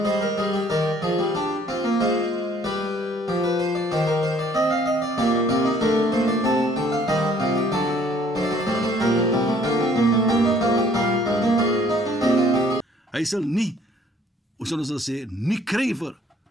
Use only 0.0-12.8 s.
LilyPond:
<<
  \new Staff \with { instrumentName = "Harpsichord" } { \time 4/4 \key c \minor \tempo 4 = 94 << { ees''4 d''2 c''4 | b'4 g'16 b'16 c''16 d''16 c''16 bes'16 c''16 d''16 ees''16 f''16 ees''16 d''16 | d''8 d''8 bes'8 c''16 d''16 a''8 g''16 f''16 ees''4 | d''4 c''32 d''32 c''32 d''32 c''32 d''32 c''16 bes'4 g''4 |
\key ees \major g''4 f''2 ees''4 | } \\ { c''16 bes'16 aes'16 g'16 bes'8 aes'8 g'8 f'8 f'4 | g'2 g'2 | g'8 f'16 ees'16 d'4 c'4 ees'8 f'16 g'16 | a'2 g'4 f'4 |
g'16 ees'16 f'16 g'16 bes'4 aes'4 g'16 f'16 g'16 aes'16 | } >> }
  \new Staff \with { instrumentName = "Harpsichord" } { \clef bass \time 4/4 \key c \minor << { g8 g8 ees8 f16 g16 d'8 c'16 bes16 aes4 | g4 f4 ees4 c'4 | bes4 a2 g4 | fis4 d16 fis16 g16 a16 g16 f16 g16 a16 bes16 c'16 bes16 a16 |
\key ees \major bes8 bes8 g8 aes16 bes16 f'8 ees'16 d'16 c'4 | } \\ { r1 | r1 | bes,8 c8 d8 bes,8 c8 d8 ees8 c8 | d4 fis,8 a,8 bes,8 c8 d8 bes,8 |
g,8 aes,8 bes,8 g,8 aes,4 bes,8 c8 | } >> }
>>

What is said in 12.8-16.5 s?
Hy sal nie ons sal ons sê nie kry vir